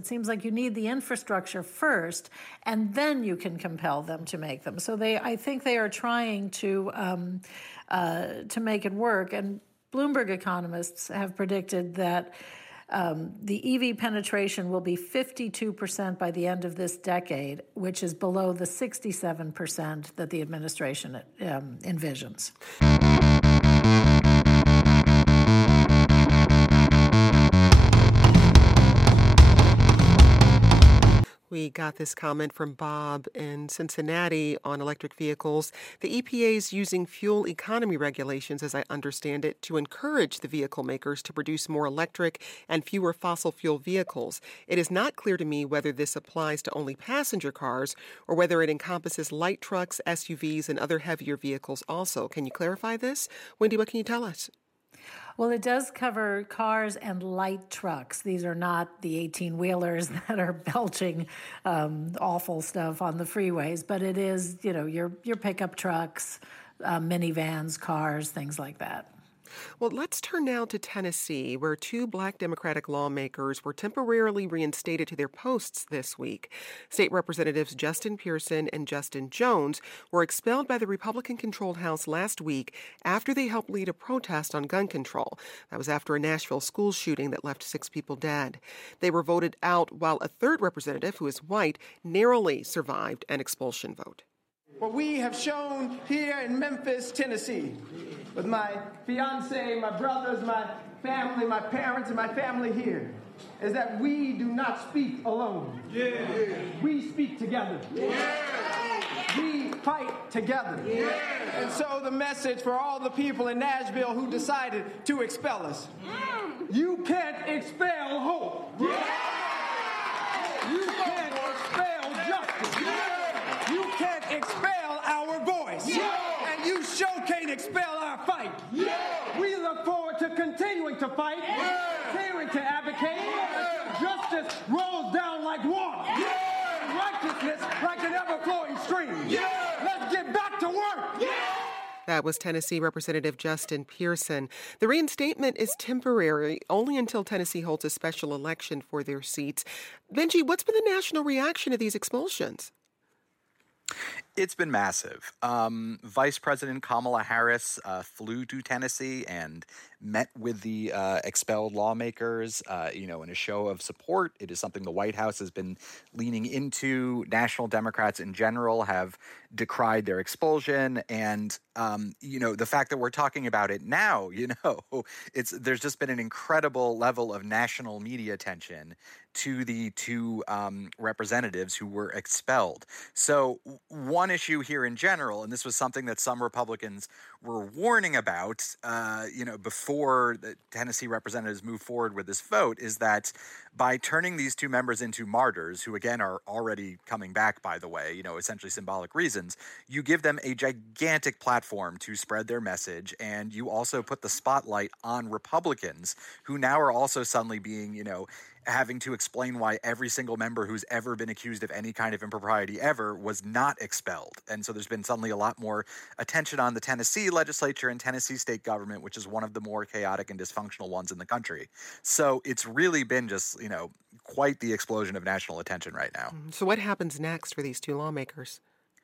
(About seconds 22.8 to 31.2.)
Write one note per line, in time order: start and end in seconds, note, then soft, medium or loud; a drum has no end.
22.81 22.95 D2 medium
23.01 23.15 D2 medium
23.21 23.35 D2 medium
23.43 23.56 D2 medium
23.63 23.76 D2 medium
23.84 23.97 A2 medium
24.04 24.17 D2 medium
24.24 24.37 D2 medium
24.45 24.58 D2 medium
24.66 24.79 D2 medium
24.85 24.99 D2 medium
25.06 25.20 D2 medium
25.27 25.40 D2 medium
25.47 25.60 A2 medium
25.68 25.81 D2 medium
25.89 26.02 D2 medium
26.09 26.22 D2 medium
26.30 26.43 D2 medium
26.49 26.63 D2 medium
26.70 26.84 D2 medium
26.91 27.04 D2 medium
27.13 27.26 A2 medium
27.32 27.46 D2 medium
27.52 27.66 F#2 medium
27.72 27.86 F1 medium
27.72 kick loud
27.72 floor tom medium
27.93 28.07 F1 medium
27.93 floor tom medium
28.13 28.27 F1 medium
28.24 floor tom medium
28.33 28.47 F1 medium
28.33 mid tom medium
28.55 28.69 F1 medium
28.55 kick loud
28.55 floor tom medium
28.76 28.89 C2 medium
28.76 floor tom medium
28.96 29.09 F1 medium
29.07 floor tom medium
29.16 29.30 F1 medium
29.38 29.51 F1 medium
29.38 kick loud
29.38 floor tom medium
29.56 29.70 F1 medium
29.56 floor tom medium
29.78 29.92 F1 medium
29.89 floor tom medium
29.99 30.13 F1 medium
29.99 mid tom medium
30.19 30.33 F1 medium
30.19 kick loud
30.19 floor tom medium
30.41 30.54 C2 medium
30.41 floor tom medium
30.62 30.75 A1 medium
30.71 floor tom medium
30.82 30.95 G1 medium
30.82 kick loud
31.02 31.16 G1 medium
31.02 floor tom medium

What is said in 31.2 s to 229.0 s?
We got this comment from Bob in Cincinnati on electric vehicles. The EPA is using fuel economy regulations, as I understand it, to encourage the vehicle makers to produce more electric and fewer fossil fuel vehicles. It is not clear to me whether this applies to only passenger cars or whether it encompasses light trucks, SUVs, and other heavier vehicles also. Can you clarify this? Wendy, what can you tell us? Well, it does cover cars and light trucks. These are not the 18 wheelers that are belching um, awful stuff on the freeways, but it is, you know, your, your pickup trucks, uh, minivans, cars, things like that. Well, let's turn now to Tennessee, where two black Democratic lawmakers were temporarily reinstated to their posts this week. State Representatives Justin Pearson and Justin Jones were expelled by the Republican controlled House last week after they helped lead a protest on gun control. That was after a Nashville school shooting that left six people dead. They were voted out while a third representative, who is white, narrowly survived an expulsion vote. What we have shown here in Memphis, Tennessee, with my fiance, my brothers, my family, my parents, and my family here, is that we do not speak alone. Yeah. We speak together. Yeah. We fight together. Yeah. And so the message for all the people in Nashville who decided to expel us. Mm. You can't expel hope. Yeah. You can't expel justice. Yeah. You can't expel our voice. Yeah. And you sure can't expel our fight. We look forward to continuing to fight, continuing to advocate. Justice rolls down like water. Righteousness like an ever-flowing stream. Let's get back to work. That was Tennessee Representative Justin Pearson. The reinstatement is temporary only until Tennessee holds a special election for their seats. Benji, what's been the national reaction to these expulsions? It's been massive. Um, Vice President Kamala Harris uh, flew to Tennessee and met with the uh, expelled lawmakers, uh, you know, in a show of support. It is something the White House has been leaning into. National Democrats in general have decried their expulsion, and um, you know, the fact that we're talking about it now, you know, it's there's just been an incredible level of national media attention to the two um, representatives who were expelled. So one issue here in general, and this was something that some Republicans were warning about, uh, you know, before the Tennessee representatives move forward with this vote, is that by turning these two members into martyrs, who again are already coming back, by the way, you know, essentially symbolic reasons, you give them a gigantic platform to spread their message, and you also put the spotlight on Republicans who now are also suddenly being, you know, having to explain why every single member who's ever been accused of any kind of impropriety ever was not expelled. And so there's been suddenly a lot more attention on the Tennessee legislature and Tennessee state government, which is one of the more chaotic and dysfunctional ones in the country. So it's really been just, you know, quite the explosion of national attention right now. Mm-hmm. So what happens next for these two lawmakers?